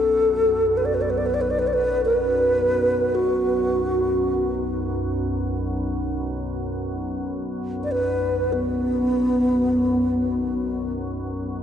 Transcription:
Already playing: synth drone B1 F#2, bass flute A4
0.77 bass flute B4
0.85 bass flute D5
0.94 bass flute B4
1.01 bass flute D5
1.10 bass flute B4
1.18 bass flute D5
1.26 bass flute B4
1.34 bass flute D5
1.41 bass flute B4
1.51 bass flute D5
1.59 bass flute B4
1.67 bass flute D5
1.73 bass flute B4
2.05 bass flute B4
3.15 bass flute F#4
7.84 bass flute D5
7.92 bass flute B4
8.53 bass flute B3

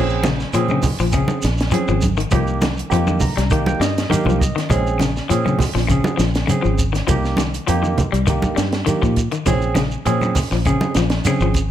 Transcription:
Already playing: fingered electric bass A#1, clean electric guitar F3, tine electric piano C4 C#4 G#4
0.09 shekere
0.23 clean electric guitar C#3, snare, closed hi-hat, high conga, shekere
0.40 snare, shekere
0.53 fingered electric bass A#2, clean electric guitar F3, tine electric piano C4 C#4 G#4, closed hi-hat, high conga, shekere
0.69 clean electric guitar C#3, high conga, shekere
0.83 kick, open hi-hat, low conga, shekere
1.00 fingered electric bass A#1, clean electric guitar F3, shekere
1.12 clean electric guitar C#3, tine electric piano C4 C#4 G#4, kick, closed hi-hat, high conga, shekere
1.28 high conga, shekere
1.42 fingered electric bass A#1, snare, closed hi-hat, shekere
1.58 snare, closed hi-hat, shekere
1.71 clean electric guitar F3, tine electric piano C4 C#4 G#4, closed hi-hat, high conga, shekere
1.88 fingered electric bass G#1, clean electric guitar F3, shekere
2.01 kick, closed hi-hat, high conga, shekere
2.17 clean electric guitar D#3, closed hi-hat, shekere
2.31 fingered electric bass C2, clean electric guitar F3, tine electric piano A#3 D#4 G4, kick, closed hi-hat, high conga, low conga, shekere
2.47 shekere
2.61 clean electric guitar D#3, snare, closed hi-hat, high conga, shekere
2.77 closed hi-hat, shekere
2.90 fingered electric bass F2, clean electric guitar F3, tine electric piano A#3 D#4 G4, closed hi-hat, high conga, shekere
3.07 clean electric guitar D#3, high conga, shekere
3.20 tine electric piano A#5, kick, open hi-hat, low conga, shekere
3.37 fingered electric bass C2, clean electric guitar G3, snare, closed hi-hat, shekere
3.50 clean electric guitar D#3, tine electric piano A#3 D#4 G4 G5, kick, closed hi-hat, shekere
3.66 tine electric piano G5, high conga, shekere
3.80 fingered electric bass G2, clean electric guitar G3, tine electric piano D#5, snare, closed hi-hat, shekere
3.98 snare, closed hi-hat, shekere
4.09 clean electric guitar D#3, tine electric piano A#3 D#4 G4 F5, closed hi-hat, high conga, shekere
4.25 fingered electric bass C2, clean electric guitar F3, high conga
4.30 shekere
4.40 tine electric piano D#5, kick, closed hi-hat, shekere
4.56 clean electric guitar D#3, snare, closed hi-hat, shekere
4.70 fingered electric bass A#1, clean electric guitar G#3, tine electric piano C4 C#4 G#4, kick, closed hi-hat, high conga, low conga, shekere
4.87 shekere
4.99 clean electric guitar C#3, snare, closed hi-hat, high conga, shekere
5.17 snare, shekere
5.29 fingered electric bass A#2, clean electric guitar F3, tine electric piano C4 C#4 G#4, closed hi-hat, high conga, shekere
5.46 clean electric guitar C#3, high conga, shekere
5.59 kick, snare, open hi-hat, low conga, shekere
5.75 fingered electric bass A#1, clean electric guitar F3, snare, shekere
5.88 clean electric guitar C#3, tine electric piano C4 C#4 G#4, kick, closed hi-hat, shekere
6.04 high conga, shekere
6.17 fingered electric bass A#1, clean electric guitar F3, snare, closed hi-hat, shekere
6.34 snare, closed hi-hat, shekere
6.47 clean electric guitar C#3, tine electric piano C4 C#4 G#4, closed hi-hat, high conga, shekere
6.62 fingered electric bass G#1, clean electric guitar F3, shekere
6.78 kick, closed hi-hat, shekere
6.93 clean electric guitar D#3, snare, closed hi-hat, shekere
7.07 fingered electric bass C2, clean electric guitar F3, tine electric piano A#3 D#4 G4, kick, closed hi-hat, high conga, low conga, shekere
7.25 snare, shekere
7.37 clean electric guitar D#3, snare, closed hi-hat, high conga, shekere
7.54 closed hi-hat, shekere
7.67 fingered electric bass F2, clean electric guitar F3, tine electric piano A#3 D#4 G4, closed hi-hat, high conga, shekere
7.83 clean electric guitar D#3, high conga, shekere
7.98 kick, closed hi-hat, low conga, shekere
8.12 fingered electric bass C2, clean electric guitar G3, closed hi-hat, shekere
8.27 clean electric guitar D#3, tine electric piano A#3 D#4 G4, kick, closed hi-hat, high conga, shekere
8.42 kick, high conga, shekere
8.56 fingered electric bass G2, clean electric guitar G3, snare, closed hi-hat, shekere
8.72 snare, closed hi-hat, shekere
8.86 clean electric guitar D#3, tine electric piano A#3 D#4 G4, closed hi-hat, high conga, shekere
9.02 fingered electric bass A#2, clean electric guitar F3, kick, shekere
9.16 kick, closed hi-hat, shekere
9.32 clean electric guitar D#3, closed hi-hat, shekere
9.46 fingered electric bass A#1, clean electric guitar F3, tine electric piano C4 C#4 G#4, kick, snare, closed hi-hat, high conga, low conga, shekere
9.62 shekere
9.75 clean electric guitar C#3, snare, closed hi-hat, high conga, shekere
9.92 shekere
10.05 fingered electric bass A#2, clean electric guitar F3, tine electric piano C4 C#4 G#4, closed hi-hat, high conga, shekere
10.21 muted clean electric guitar stroke, high conga, shekere
10.35 kick, snare, open hi-hat, low conga, shekere
10.51 fingered electric bass A#1, clean electric guitar F3, snare, shekere
10.65 clean electric guitar C#3, tine electric piano C4 C#4 G#4, kick, closed hi-hat, high conga, shekere
10.81 high conga, shekere
10.94 fingered electric bass A#1, clean electric guitar F3, snare, closed hi-hat, shekere
11.10 snare, closed hi-hat, shekere
11.25 clean electric guitar C#3, tine electric piano C4 C#4 G#4, snare, closed hi-hat, high conga, shekere
11.40 fingered electric bass G#1, clean electric guitar F3, shekere
11.54 kick, closed hi-hat, shekere

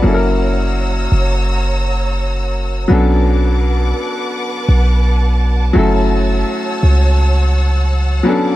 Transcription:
Already playing: grand piano F#4 D5, string section F#5
0.02 808-style bass F#1, grand piano F#3 A#3 C#4 E4, string section C#5 A#5 E6
0.08 grand piano A4
0.14 grand piano A#4
1.12 808-style bass F#1
2.88 808-style bass B1, grand piano F#3 B3 C#4 D4, string section B4 F#5 A5 D6
2.93 grand piano A4
4.69 808-style bass B1
5.73 808-style bass F#1, grand piano F#3 A3 C#4, string section C#5 F#5 E6
5.77 grand piano E4 A4
6.83 808-style bass C#2
8.23 grand piano F#3 B3 C#4, string section B4 D6
8.27 grand piano D4 A4

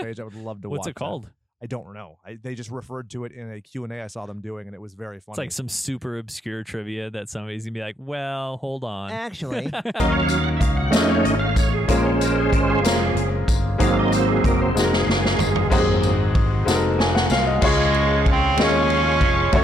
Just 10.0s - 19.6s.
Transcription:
Already playing: fingered electric bass D#2, grand piano D#3 A#3 C#4 D#4 F#4, tonewheel organ F#3 C#4 D#5 F5
10.00 grand piano A#4
10.12 tonewheel organ C#5
10.29 tonewheel organ F5, closed hi-hat, tambourine
10.44 tonewheel organ F#5
10.57 fingered electric bass C#2, tonewheel organ E5 F5
10.61 kick, closed hi-hat
10.77 tonewheel organ F#5
10.91 fingered electric bass F2, tonewheel organ A3 C#4 D#4 D#5, grand piano A3 C#4 D#4 F4 G#4, snare, closed hi-hat, tambourine
11.10 tonewheel organ C#5
11.24 fingered electric bass G#1, tonewheel organ D#5, closed hi-hat
11.39 tonewheel organ F5
11.56 fingered electric bass A1, tonewheel organ C#5, kick, closed hi-hat, tambourine
11.73 tonewheel organ G#4
11.88 fingered electric bass A#1, grand piano A#2 G#3 A#3 C#4 F4 G#4, tonewheel organ G#3 C#4 A#4 C5, kick, closed hi-hat, tambourine
12.05 tonewheel organ C#5
12.21 tonewheel organ A#4, closed hi-hat, tambourine
12.40 tonewheel organ G#4
12.52 fingered electric bass G#1, tonewheel organ A#4, kick, closed hi-hat
12.70 tonewheel organ G#4
12.82 fingered electric bass F1, grand piano G#3 A#3 C4 F4 A#4, closed hi-hat, tambourine
12.86 snare
12.91 grand piano C#4
13.15 fingered electric bass F#1, closed hi-hat
13.48 fingered electric bass G1, kick, closed hi-hat, tambourine
13.78 fingered electric bass G#1, grand piano G#2 G#3 C4 D#4 F#4 G#4, tonewheel organ F#3 A#3 C4 F5, kick, closed hi-hat, tambourine
13.99 tonewheel organ D#5
14.12 tonewheel organ C5, closed hi-hat, tambourine
14.29 tonewheel organ G#4
14.44 fingered electric bass F#1, tonewheel organ A#4, kick, closed hi-hat
14.62 tonewheel organ C5
14.75 fingered electric bass F1, grand piano G#3 C4 D#4 F#4 G#4, snare, tambourine
14.80 tonewheel organ F#4
14.84 grand piano A#4
14.93 tonewheel organ G#4, snare
15.07 fingered electric bass F#1, snare
15.25 snare
15.39 fingered electric bass G1, floor tom, tambourine
15.55 floor tom
15.70 fingered electric bass G#1, grand piano G#2 G#3 C4 D#4 F#4 G4, tonewheel organ F#3 A#3 C4, kick, crash, tambourine
15.80 grand piano G#4
16.03 ride, tambourine
16.35 kick, ride
16.65 fingered electric bass F1, grand piano G#3 C4 D#4 F#4 A4, snare, tambourine
16.75 grand piano A#4
16.99 grand piano G#5, snare
17.15 grand piano F#5, snare
17.30 fingered electric bass C2, grand piano F5, snare, tambourine
17.47 grand piano D#5
17.62 fingered electric bass C#2, grand piano C#3 G#3 C#4 F4 G#4 C#5, horn section C#3 F3 G#3, tonewheel organ G#4 F5 C#6, kick, crash
17.94 ride
18.26 horn section C4, kick, ride
18.57 fingered electric bass D#2, horn section F3 G#3, grand piano G#3 C#4 F4 G#4 D#5, snare, ride
18.62 horn section C#4
18.90 ride
19.21 fingered electric bass F1, kick, ride
19.52 fingered electric bass F#1, horn section F#3 A3, grand piano A3 C#4 F#4 A4 C#5, tonewheel organ A4 F#5, kick, ride
19.57 horn section C#4

